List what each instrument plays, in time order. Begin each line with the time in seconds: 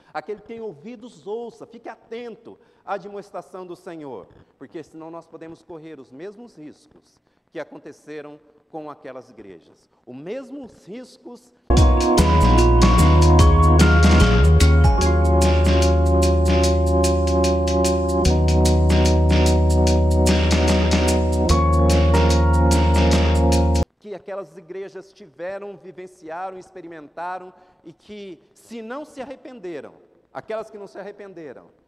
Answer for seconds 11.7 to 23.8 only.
Already playing: synth texture C#4 C#5, hammered dulcimer A#4 C#5
11.73 tonewheel organ B3, music box B4, kick, closed hi-hat
11.78 tonewheel organ D#4 F4, maracas
12.00 closed hi-hat, maracas
12.17 fingered electric bass D#2, music box G#4, hammered dulcimer B4, snare, closed hi-hat, maracas
12.41 fingered electric bass A#1, snare, maracas
12.58 music box F4, closed hi-hat, maracas
12.81 hammered dulcimer C#5, snare, closed hi-hat, maracas
12.97 fingered electric bass D#2, tonewheel organ B3 D#4 F4, music box B4, snare, maracas
13.22 closed hi-hat, maracas
13.39 music box G#4, hammered dulcimer C#5, kick, closed hi-hat, maracas
13.63 maracas
13.79 tonewheel organ B3 D#4 F4, music box G#4, hammered dulcimer F5, snare, closed hi-hat, maracas
14.02 tonewheel organ B3 D#4, snare, closed hi-hat, maracas
14.06 tonewheel organ F4
14.11 snare, closed hi-hat
14.20 fingered electric bass A#1, music box G#4, snare, closed hi-hat, maracas
14.43 fingered electric bass D#2, maracas
14.60 fingered electric bass D#2, music box C#4, closed hi-hat, maracas
14.84 music box G#5, kick, maracas
14.98 fingered electric bass D#2, tonewheel organ F#3, closed hi-hat, maracas
15.02 tonewheel organ C#4
15.06 tonewheel organ F4
15.25 maracas
15.42 snare, closed hi-hat, maracas
15.65 snare, maracas
15.82 closed hi-hat, maracas
16.06 maracas
16.23 closed hi-hat, maracas
16.45 snare, maracas
16.64 closed hi-hat, maracas
16.87 maracas
17.04 closed hi-hat, maracas
17.27 closed hi-hat, maracas
17.44 closed hi-hat, maracas
17.67 closed hi-hat, maracas
17.84 closed hi-hat, maracas
18.09 maracas
18.22 fingered electric bass D#2, tonewheel organ F#3 B3, closed hi-hat, maracas
18.30 tonewheel organ D#4
18.48 closed hi-hat, maracas
18.65 closed hi-hat, maracas
18.89 snare, maracas
19.05 closed hi-hat, maracas
19.29 snare, maracas
19.46 closed hi-hat, maracas
19.70 maracas
19.87 closed hi-hat, maracas
20.11 maracas
20.26 snare, closed hi-hat, maracas
20.51 snare, closed hi-hat, maracas
20.68 snare, closed hi-hat, maracas
20.91 snare, closed hi-hat, maracas
21.08 closed hi-hat, maracas
21.33 maracas
21.45 fingered electric bass D#2, tonewheel organ F3, closed hi-hat, maracas
21.50 tonewheel organ A#3, hammered dulcimer C#5
21.54 tonewheel organ C#4
21.73 maracas
21.90 snare, closed hi-hat, maracas
22.14 hammered dulcimer A#4, snare, maracas
22.30 closed hi-hat, maracas
22.54 maracas
22.71 snare, closed hi-hat, maracas
22.94 snare, maracas
23.11 snare, closed hi-hat, maracas
23.35 maracas
23.52 closed hi-hat, maracas
23.75 closed hi-hat, maracas